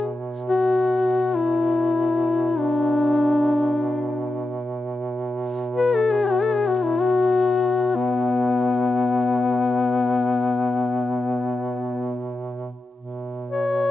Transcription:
duduk
Already playing: B2 G#4
0.49 F#4
1.36 E4
2.58 D4
5.76 B4
5.95 A4
6.11 G#4
6.27 F#4
6.42 A4
6.54 G#4
6.67 F#4
6.76 F#4
6.83 E4
7.00 F#4
7.95 B3
12.94 B2
13.51 C#5

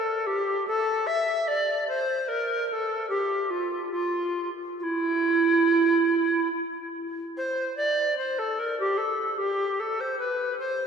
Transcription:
recorder
Already playing: A4
0.26 G4
0.67 A4
1.06 E5
1.47 D5
1.88 C5
2.28 A#4
2.67 A#4
2.72 A4
3.09 G4
3.50 F4
3.91 F4
4.79 E4 F4
7.37 C5
7.77 D5
8.17 C5
8.38 A4
8.59 A#4
8.79 G4
8.97 A4
9.38 G4
9.79 A4
10.00 C5
10.18 B4
10.59 C5

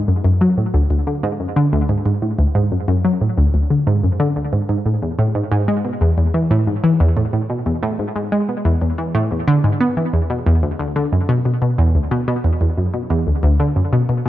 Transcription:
synth arpeggio sound
0.08 F#2
0.25 F#2
0.41 F#3
0.58 A2
0.74 D2
0.90 D2
1.07 D3
1.23 G#2
1.40 F#2
1.56 D3
1.73 D2
1.89 G#2
2.06 G#2
2.22 A2
2.39 D2
2.55 G#2
2.72 F#2
2.88 F#2
3.05 F#3
3.21 A2
3.38 D2
3.54 D2
3.70 D3
3.87 G#2
4.03 F#2
4.20 D3
4.36 D2
4.53 G#2
4.69 G#2
4.86 A2
5.02 E2
5.19 A2
5.35 G#2
5.52 G#2
5.68 G#3
5.85 B2
6.01 E2
6.18 E2
6.34 E3
6.51 A2
6.67 G#2
6.84 E3
7.00 E2
7.17 A2
7.33 A2
7.50 B2
7.66 E2
7.83 A2
7.99 G#2
8.16 G#2
8.32 G#3
8.49 B2
8.65 E2
8.82 E2
8.98 E3
9.15 A2
9.31 E2
9.48 D3
9.64 G#2
9.80 B3
9.97 E3
10.13 E2
10.30 B2
10.46 E2
10.63 D2
10.79 D2
10.96 D3
11.13 F#2
11.29 B2
11.45 B2
11.62 B2
11.78 E2
11.95 D2
12.11 B2
12.28 B2
12.44 E2
12.61 E2
12.77 F#2
12.94 B2
13.10 E2
13.27 D2
13.43 D2
13.60 D3
13.76 F#2
13.93 B2
14.09 B2

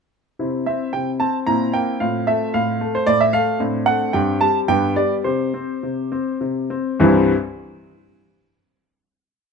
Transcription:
grand piano
0.39 C3 C4 E4
0.66 C4 E5
0.93 C3 G5
1.20 C4 A5
1.47 A#2 C4 E4 A#5
1.74 A#3 G5
2.00 A2 C4 F4 F5
2.27 A3 E5
2.54 A2 F5
2.81 A3
2.95 C5
3.07 A2 D5
3.21 E5
3.33 A3 F5
3.60 A2 C4 D4
3.86 A3 F#5
4.13 G2 C4 G4 G5
4.41 G3 A5
4.68 G2 B3 G4 G5
4.96 G3 D5
5.24 C3 C4 G4 C5
5.54 C4
5.83 C3
6.12 C4
6.41 C3
6.70 C4
6.99 C2 G2 E3 G3 C4 E4

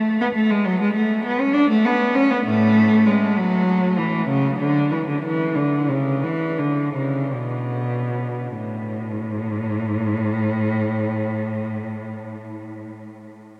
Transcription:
cello
Already playing: A3
0.21 B3
0.35 A3
0.51 G#3
0.65 F#3
0.81 G#3
0.95 A3
1.25 B3
1.41 C#4
1.54 D4
1.70 A3
1.86 B3
2.15 C#4
2.31 B3
2.45 A2 A3
3.07 G#3
3.37 F#3
3.98 E3
4.29 C#3
4.59 D3
4.91 E3
5.08 D3
5.23 E3
5.55 D3
5.90 C#3
6.23 E3
6.59 D3
6.96 C#3
7.34 B2
8.57 A2

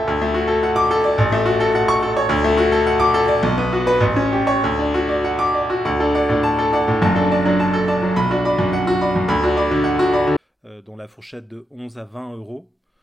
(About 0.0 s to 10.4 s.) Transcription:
grand piano
0.07 D2
0.22 A3
0.34 F#4
0.48 A4
0.63 F#5
0.76 D6
0.91 A4
1.04 D5
1.18 A1
1.32 A3
1.46 F#4
1.60 A4
1.75 F#5
1.88 C#6
2.02 A4
2.17 C#5
2.29 D2
2.44 A3
2.57 F#4
2.72 A4
2.87 F#5
3.00 D6
3.14 A4
3.28 D5
3.43 B1
3.58 B3
3.73 F#4
3.87 B4
4.00 A1
4.16 C#4
4.32 G4
4.47 C#5
4.64 D2
4.79 D4
4.94 F#4
5.09 D5
5.24 F#5
5.39 D6
5.54 D5
5.70 F#4
5.85 D2 F#5
6.00 D4 A4
6.15 D5 F#5
6.29 A2 D4
6.43 A5
6.59 A4
6.73 D5 F#5
6.88 A2
7.02 F#1 F#2 A5
7.16 D4 A4
7.31 D5 A5
7.45 F#3 D4
7.60 A5
7.73 A4
7.88 D5 A5
8.02 F#3
8.16 B1 B5
8.31 D4 F#4
8.45 D5 B5
8.58 F#2 D4
8.73 F#5
8.87 F#4
9.01 D5 B5
9.16 F#2
9.28 D2 B5
9.43 D4 F#4
9.57 D5 B5
9.71 D3 D4
9.84 F#5
9.99 F#4
10.13 D5 B5
10.27 D3

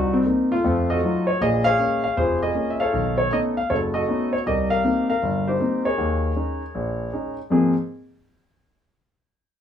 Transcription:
grand piano
Already playing: C2 D#4 F#4
0.13 C4
0.26 A#3 C4 D#4
0.52 A3 F4
0.64 F2 A3
0.90 F#4 A4 D#5
1.03 F#3 A3 D#4 F4
1.27 C#5
1.41 A#1 A#2 G#4 D#5
1.64 G#4 C#5 F5
1.78 G#3 A#3 C#4
2.04 F5
2.17 F1 F4 G#4 C5
2.42 G#4 D#5
2.54 G#3 A#3 C#4
2.70 E5
2.80 A4 C#5 F5
2.93 B1 D#3
3.18 C#5
3.31 A3 B3 C#4 D#4 D#5
3.57 F5
3.70 F#1 F#4 A4 C#5
3.94 F#4 A4 D#5
4.08 A3 B3 C#4 D#4
4.33 C#5
4.46 C2 G4 A#4 D#5
4.70 A#4 F5
4.84 A#3 C4 D#4
5.10 A#4 F5
5.22 G1
5.48 D#4 G4 C5
5.59 A#3 C4 D#4
5.85 G#4 A#4 C#5
5.98 D#2 D#3
6.35 G#3 C#4 D#4
6.75 A#1
7.13 G#3 C#4 D#4
7.50 G#2 F3 A#3 C4 G#4

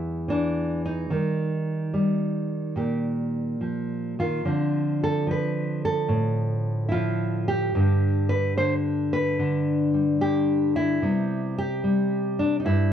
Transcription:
nylon-string guitar
Already playing: E2 G3 B3 E4
0.28 E3 D4
0.85 D#4
1.10 D#3 G3
1.94 G3
2.76 A#2 G4
3.61 F3
4.19 D#3 F4
4.45 D3 F3 C4 D4
5.03 A4
5.27 F3
5.31 B4
5.85 A4
6.09 A2
6.89 F3 E4 F4
7.48 G4
7.75 G2 D3 G3 D4
8.29 B4
8.57 D3 C5
9.13 B4
9.39 D3 D4
9.94 G3
10.21 D3 G4
10.76 E4
11.02 C3 G3 B3
11.58 G4
11.84 G3
12.39 D4
12.60 D#4
12.65 G2 E4

